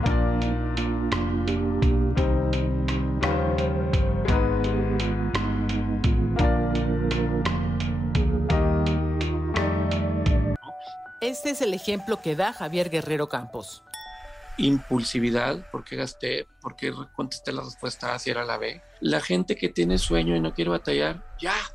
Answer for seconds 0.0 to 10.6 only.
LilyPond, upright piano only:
<<
  \new Staff \with { instrumentName = "Upright piano" } { \time 6/8 \key bes \mixolydian \tempo 4. = 57 <bes d' f' d''>2. | <g c' ees' c''>4. <g des' f' ces'' c''>4. | <aes ces' ees' ces''>2. | <bes d' f' d''>2. |
<bes ees' g' ees''>4. <a ees' g' d''>4. | }
  \new Staff \with { instrumentName = "Upright piano" } { \clef bass \time 6/8 \key bes \mixolydian bes,4. r4. | c4. ees4. | aes,4. r4. | bes,4. r4. |
ees4. r4. | }
>>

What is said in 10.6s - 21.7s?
¿no? Este es el ejemplo que da Javier Guerrero Campos. Impulsividad, ¿por qué gasté? ¿Por qué contesté la respuesta A si era la B? La gente que tiene sueño y no quiere batallar, ya,